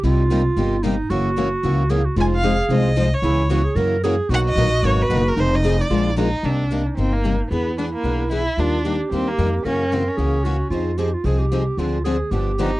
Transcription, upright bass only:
0.03 0.46 C2 medium
0.57 0.99 G1 medium
1.10 1.53 F#1 medium
1.63 2.06 C#2 medium
2.16 2.59 F1 medium
2.69 3.12 C2 medium
3.22 3.66 C#2 medium
3.75 4.19 F#2 medium
4.29 4.51 B1 medium
4.56 4.79 A#1 medium
4.83 5.06 G#1 medium
5.09 5.33 F#1 medium
5.37 5.79 F1 medium
5.90 6.33 A#1 medium
6.43 6.86 C2 medium
6.97 7.40 G1 medium
7.51 7.94 E2 medium
8.04 8.47 B1 medium
8.57 9.00 D#2 medium
9.11 9.34 D#2 medium
9.38 9.61 F2 medium
9.65 10.08 F#2 medium
10.18 10.61 C#2 medium
10.70 11.14 F2 medium
11.24 11.67 C2 medium
11.77 12.21 D2 medium
12.31 12.74 G1 medium

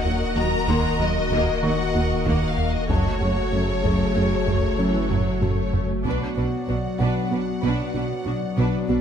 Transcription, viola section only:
0.00 3.42 F#4 medium
0.05 0.13 F#3 soft
0.36 0.44 D#3 soft
0.68 0.97 A#3 medium
1.00 1.08 F#3 soft
1.32 1.61 A#3 medium
1.63 1.71 F#3 soft
1.95 2.03 D#3 soft
2.26 2.56 A#3 medium
2.89 3.19 F#3 soft
3.21 3.29 C#3 soft
3.52 4.75 C#3 medium
4.79 5.10 E3 medium
5.10 5.42 F#3 soft
5.42 6.05 A3 soft
6.04 6.34 D4 soft
6.36 6.44 D4 soft
6.68 6.76 D4 soft
7.00 7.29 D4 soft
7.32 7.40 D4 soft
7.64 7.93 D4 soft
7.96 8.04 D4 soft
8.26 8.34 D4 soft
8.57 8.87 D4 soft
8.88 8.96 D4 soft

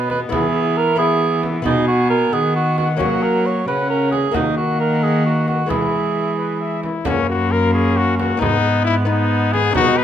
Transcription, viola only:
0.00 0.29 B3 medium
0.32 0.98 B3 medium
0.99 1.64 B3 medium
1.66 2.96 B3 medium
3.00 3.66 A#3 medium
3.68 4.33 C#4 medium
4.34 5.66 A#3 medium
5.70 6.84 G#3 soft
7.06 8.43 A#3 medium
8.42 9.08 B3 medium
9.08 9.78 B3 medium
9.76 10.04 D#4 medium

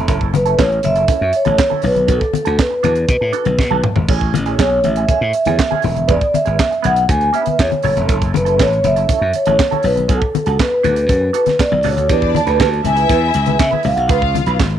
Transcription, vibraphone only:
0.35 0.60 B4 medium
0.60 0.85 C#5 medium
0.85 1.36 E5 loud
1.36 1.86 C#5 medium
1.86 2.11 B4 medium
2.11 2.61 A4 medium
2.61 3.81 B4 medium
4.60 4.85 C#5 medium
4.85 5.09 E5 medium
5.10 6.13 E5 medium
6.11 6.36 D5 medium
6.35 6.86 E5 medium
6.86 6.96 F#5 loud
7.10 7.33 G#5 medium
7.35 7.60 E5 medium
7.60 7.95 C#5 medium
8.37 8.61 B4 medium
8.62 8.86 C#5 loud
8.87 9.37 E5 loud
9.36 9.86 C#5 medium
9.86 9.96 B4 medium
10.11 10.62 A4 medium
10.61 11.34 B4 medium
11.36 11.61 B4 medium
11.61 11.86 D5 medium
12.37 12.87 A5 medium
12.86 13.63 G#5 medium
13.61 13.86 E5 medium
13.86 13.92 F5 medium
13.94 13.99 F#5 medium
14.00 14.33 F5 medium

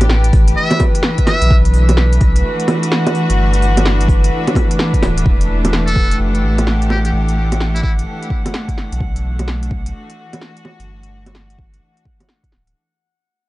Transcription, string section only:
0.00 12.75 E3 medium
0.00 1.50 A3 medium
0.00 1.50 D4 medium
0.00 1.50 G4 medium
1.68 12.75 D4 medium
1.76 12.75 A3 medium
2.38 5.26 F#4 medium
6.12 9.00 G4 medium
9.87 12.75 F#4 medium

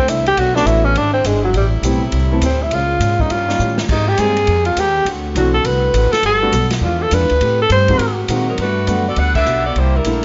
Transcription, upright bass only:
0.08 0.36 C2 medium
0.37 0.65 B1 medium
0.66 0.95 A1 medium
0.95 1.24 G#1 medium
1.24 1.53 G1 medium
1.53 1.82 A1 medium
1.82 2.11 B1 medium
2.12 2.40 C2 medium
2.41 2.70 D2 medium
2.71 2.99 C#2 loud
3.00 3.29 G#2 medium
3.30 3.59 G2 medium
3.59 3.88 A2 medium
3.88 4.17 G#2 medium
4.18 4.47 G2 medium
4.47 4.76 F2 medium
4.76 5.05 D#2 medium
5.05 5.34 D2 medium
5.35 5.64 B1 medium
5.64 5.93 C2 medium
5.94 6.11 A1 medium
6.13 muted upright bass stroke soft
6.23 6.51 G1 medium
6.52 6.80 B1 loud
6.81 7.10 E2 medium
7.12 7.21 F2 medium
7.21 7.30 E2 medium
7.31 7.40 D2 medium
7.41 7.69 A2 medium
7.70 7.98 G2 medium
7.99 8.27 G#2 medium
8.29 8.57 A#2 medium
8.58 8.87 G2 medium
8.88 9.16 F#2 medium
9.17 9.45 D2 medium
9.45 9.74 B1 medium
9.76 10.04 C2 medium
10.05 10.25 A#1 medium

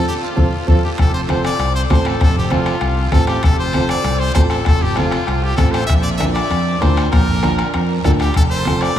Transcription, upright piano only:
0.36 0.46 C4 medium
0.36 0.46 F4 medium
0.36 0.46 A4 medium
0.67 0.77 C4 medium
0.67 0.77 F4 medium
0.67 0.77 A4 medium
1.28 1.50 C4 medium
1.28 1.50 F4 medium
1.28 1.50 A4 medium
1.90 2.11 C4 medium
1.90 2.12 F4 medium
1.90 2.12 A4 medium
2.50 2.72 C4 medium
2.50 2.73 F4 medium
2.50 2.73 A4 medium
3.12 3.34 C4 medium
3.12 3.34 F4 medium
3.12 3.34 A4 medium
3.74 3.96 C4 medium
3.74 3.96 F4 medium
3.74 3.96 A4 medium
4.35 4.57 C4 medium
4.35 4.57 F4 medium
4.35 4.57 A4 medium
4.96 5.18 C4 medium
4.96 5.18 F4 medium
4.96 5.18 A4 medium
5.57 5.79 C4 medium
5.57 5.79 F4 medium
5.57 5.79 A4 medium
6.19 6.41 D4 medium
6.19 6.41 F4 medium
6.19 6.41 A#4 medium
6.80 7.02 D4 medium
6.80 7.02 F4 medium
6.80 7.03 A#4 medium
7.42 7.64 D4 medium
7.42 7.64 F4 medium
7.42 7.64 A#4 medium
8.04 8.26 D4 medium
8.04 8.26 F4 medium
8.04 8.26 A#4 medium
8.65 8.87 C4 medium
8.65 8.87 F4 medium
8.65 8.87 A4 medium

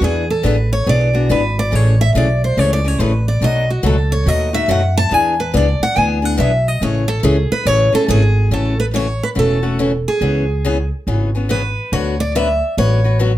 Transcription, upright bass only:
0.01 0.43 E2 medium
0.44 0.85 A1 medium
0.87 1.28 B1 medium
1.30 1.71 G#1 medium
1.73 2.14 A1 medium
2.15 2.56 B1 medium
2.57 2.98 C#2 medium
2.99 3.40 A1 medium
3.41 3.82 B1 medium
3.83 4.25 C#2 medium
4.26 4.68 D#2 medium
4.68 5.10 F#2 medium
5.11 5.53 E2 medium
5.54 5.79 C#2 medium
5.80 muted upright bass stroke soft
5.96 6.38 D2 medium
6.39 6.80 B1 medium
6.81 7.23 A1 medium
7.23 7.49 C#2 medium
7.51 muted upright bass stroke soft
7.65 7.91 A1 medium
7.93 muted upright bass stroke soft
8.08 8.50 G#1 medium
8.51 9.19 A1 medium
9.36 10.05 E1 medium
10.21 10.89 C#2 medium
11.07 11.75 G#1 medium
11.92 12.60 D2 medium
12.77 13.38 A1 medium

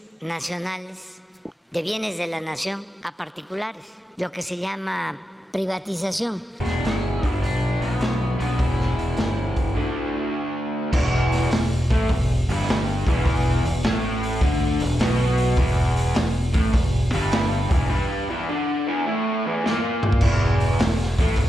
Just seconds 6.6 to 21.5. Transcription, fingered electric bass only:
6.65 6.83 E1 medium
6.84 7.21 G1 medium
7.23 7.41 G1 medium
7.42 7.79 B1 medium
7.81 7.99 B1 medium
8.00 8.38 B1 medium
8.40 8.58 B1 medium
8.59 8.97 E1 medium
8.99 9.17 E1 medium
9.18 9.55 G1 medium
9.57 9.75 G1 medium
10.93 11.47 E1 medium
11.52 11.88 E1 medium
11.91 12.08 A1 medium
12.10 12.46 E1 medium
12.49 13.03 G1 loud
13.07 13.61 E1 loud
13.64 13.82 E1 medium
13.84 14.38 A1 medium
14.41 14.78 D2 loud
14.81 14.98 E1 medium
14.99 15.53 B1 loud
15.57 16.11 E1 medium
16.17 16.52 E1 medium
16.55 16.72 A1 medium
16.74 17.10 E1 medium
17.14 17.67 G1 loud
17.71 17.88 E1 loud
20.21 20.76 E1 loud
20.80 21.16 E1 medium
21.19 21.37 A1 loud
21.37 21.48 E1 medium

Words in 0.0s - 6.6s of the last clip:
nacionales, de bienes de la nación a particulares, lo que se llama privatización.